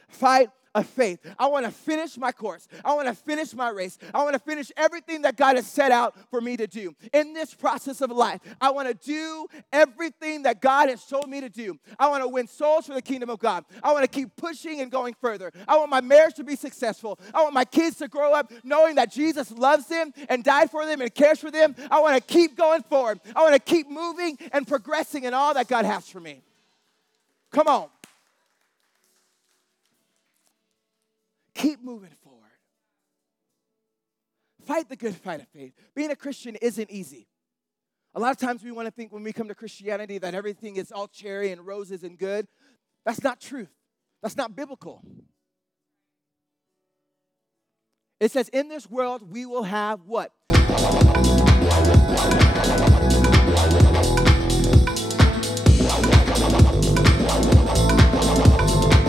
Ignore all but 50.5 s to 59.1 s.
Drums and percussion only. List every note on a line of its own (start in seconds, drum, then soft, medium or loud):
50.54 kick loud
50.54 clap loud
50.54 closed hi-hat medium
50.54 tambourine soft
50.68 tambourine soft
50.78 open hi-hat loud
50.78 tambourine medium
50.92 closed hi-hat medium
50.92 tambourine soft
51.01 kick loud
51.01 closed hi-hat medium
51.01 tambourine medium
51.15 tambourine soft
51.15 high woodblock medium
51.24 open hi-hat loud
51.24 tambourine medium
51.38 closed hi-hat medium
51.38 tambourine soft
51.47 kick loud
51.47 clap loud
51.47 closed hi-hat medium
51.47 tambourine soft
51.61 tambourine soft
51.71 open hi-hat loud
51.71 tambourine medium
51.85 closed hi-hat medium
51.85 tambourine soft
51.94 kick loud
51.94 closed hi-hat medium
51.94 tambourine medium
52.08 tambourine soft
52.17 open hi-hat loud
52.17 tambourine medium
52.31 closed hi-hat medium
52.31 tambourine soft
52.31 high woodblock medium
52.40 kick loud
52.40 clap loud
52.40 closed hi-hat medium
52.40 tambourine medium
52.54 clap soft
52.54 tambourine soft
52.64 open hi-hat loud
52.64 tambourine medium
52.78 closed hi-hat medium
52.78 tambourine soft
52.87 kick loud
52.87 closed hi-hat medium
52.87 tambourine medium
53.02 tambourine soft
53.10 open hi-hat loud
53.10 tambourine medium
53.24 closed hi-hat medium
53.24 tambourine soft
53.24 high woodblock medium
53.33 kick loud
53.33 clap loud
53.33 closed hi-hat medium
53.33 tambourine soft
53.47 tambourine soft
53.57 open hi-hat loud
53.57 tambourine medium
53.71 closed hi-hat medium
53.71 tambourine soft
53.80 kick loud
53.80 closed hi-hat medium
53.80 tambourine medium
53.94 clap soft
53.94 tambourine soft
54.03 open hi-hat loud
54.03 tambourine medium
54.17 closed hi-hat medium
54.17 tambourine soft
54.17 high woodblock medium
54.26 kick loud
54.26 clap loud
54.26 closed hi-hat medium
54.26 tambourine medium
54.40 tambourine soft
54.50 open hi-hat loud
54.50 tambourine medium
54.64 closed hi-hat medium
54.64 tambourine soft
54.73 kick loud
54.73 closed hi-hat medium
54.73 tambourine medium
54.87 tambourine soft
54.87 high woodblock medium
54.96 open hi-hat loud
54.96 tambourine medium
55.10 closed hi-hat medium
55.10 tambourine soft
55.20 kick loud
55.20 clap loud
55.20 closed hi-hat medium
55.20 tambourine medium
55.33 tambourine soft
55.43 open hi-hat loud
55.43 tambourine loud
55.56 closed hi-hat medium
55.56 tambourine soft
55.66 kick loud
55.66 closed hi-hat medium
55.66 crash medium
55.66 ride medium
55.66 tambourine soft
55.80 tambourine soft
55.89 open hi-hat loud
55.89 tambourine medium
56.03 closed hi-hat medium
56.03 tambourine soft
56.03 high woodblock medium
56.13 kick loud
56.13 clap loud
56.13 closed hi-hat medium
56.13 ride medium
56.13 tambourine soft
56.26 clap soft
56.26 tambourine soft
56.35 open hi-hat loud
56.35 tambourine loud
56.50 closed hi-hat medium
56.50 tambourine soft
56.59 kick loud
56.59 closed hi-hat medium
56.59 ride medium
56.59 tambourine soft
56.73 tambourine soft
56.82 open hi-hat loud
56.82 tambourine medium
56.96 closed hi-hat medium
56.96 tambourine soft
56.96 high woodblock medium
57.06 kick loud
57.06 clap loud
57.06 closed hi-hat medium
57.06 ride medium
57.06 tambourine medium
57.19 tambourine soft
57.29 open hi-hat loud
57.29 tambourine loud
57.43 closed hi-hat medium
57.43 tambourine soft
57.52 kick loud
57.52 closed hi-hat medium
57.52 ride medium
57.52 tambourine medium
57.66 tambourine soft
57.75 open hi-hat loud
57.75 tambourine loud
57.89 closed hi-hat medium
57.89 tambourine soft
57.89 high woodblock medium
57.99 kick loud
57.99 clap loud
57.99 closed hi-hat medium
57.99 ride medium
57.99 tambourine medium
58.13 tambourine soft
58.22 open hi-hat loud
58.22 tambourine loud
58.36 closed hi-hat medium
58.36 tambourine soft
58.45 kick loud
58.45 closed hi-hat medium
58.45 ride medium
58.45 tambourine medium
58.59 tambourine soft
58.59 high woodblock medium
58.67 open hi-hat loud
58.67 tambourine medium
58.82 closed hi-hat medium
58.82 tambourine soft
58.91 kick loud
58.91 clap loud
58.91 closed hi-hat medium
58.91 ride medium
58.91 tambourine medium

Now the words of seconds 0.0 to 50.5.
fight of faith. I want to finish my course. I want to finish my race. I want to finish everything that God has set out for me to do. In this process of life, I want to do everything that God has told me to do. I want to win souls for the kingdom of God. I want to keep pushing and going further. I want my marriage to be successful. I want my kids to grow up knowing that Jesus loves them and died for them and cares for them. I want to keep going forward. I want to keep moving and progressing in all that God has for me. Come on. Keep moving forward. Fight the good fight of faith. Being a Christian isn't easy. A lot of times we want to think when we come to Christianity that everything is all cherry and roses and good. That's not truth. That's not biblical. It says, In this world we will have what?